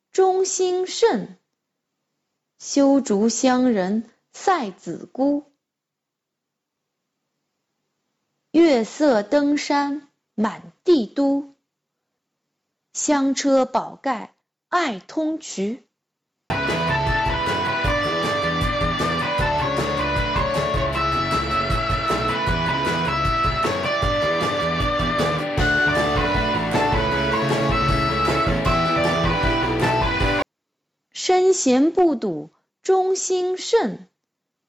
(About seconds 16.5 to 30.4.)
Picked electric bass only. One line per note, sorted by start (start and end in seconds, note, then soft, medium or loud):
16.50 16.67 C#2 loud
16.69 16.87 E2 medium
16.88 17.06 C#2 medium
17.26 17.35 C#2 medium
17.47 17.65 F#2 medium
17.85 18.06 G2 medium
18.04 18.22 E2 medium
18.24 18.42 G2 medium
18.43 18.61 E2 medium
18.81 18.90 E2 medium
19.00 19.18 E2 medium
19.39 19.61 D2 medium
19.59 19.77 C#2 medium
19.79 19.96 D2 medium
19.98 20.15 C#2 medium
20.35 20.45 C#2 medium
20.56 20.64 D2 medium
20.74 21.14 C#2 medium
21.13 21.31 F#1 medium
21.34 21.51 C#2 medium
21.52 21.70 F#1 medium
21.89 21.99 F#1 medium
22.10 22.28 B1 medium
22.48 22.69 E2 medium
22.67 22.85 C#2 loud
22.86 23.05 E2 medium
23.05 23.24 C#2 medium
23.45 23.54 C#2 medium
23.64 23.82 F#2 medium
24.02 24.24 G2 medium
24.22 24.40 E2 medium
24.42 24.60 G2 medium
24.62 24.79 E2 medium
24.99 25.08 E2 medium
25.18 25.36 D#2 loud
25.58 25.76 D2 medium
25.86 26.04 D2 medium
26.06 26.24 D2 medium
26.25 26.43 F#2 medium
26.54 26.72 A1 medium
26.73 26.91 A1 loud
26.93 27.11 C#2 medium
27.12 27.30 C#2 medium
27.42 27.50 C#3 medium
27.60 27.69 C#3 medium
27.80 28.07 C#2 medium
28.09 28.27 C#2 medium
28.28 28.37 C#2 medium
28.47 28.56 E2 loud
28.66 28.84 E2 medium
28.96 29.14 E2 loud
29.15 29.33 E2 medium
29.33 29.52 G2 loud
29.62 29.80 B1 medium
29.82 30.00 B1 loud
30.01 30.19 F#2 medium
30.20 30.38 G2 loud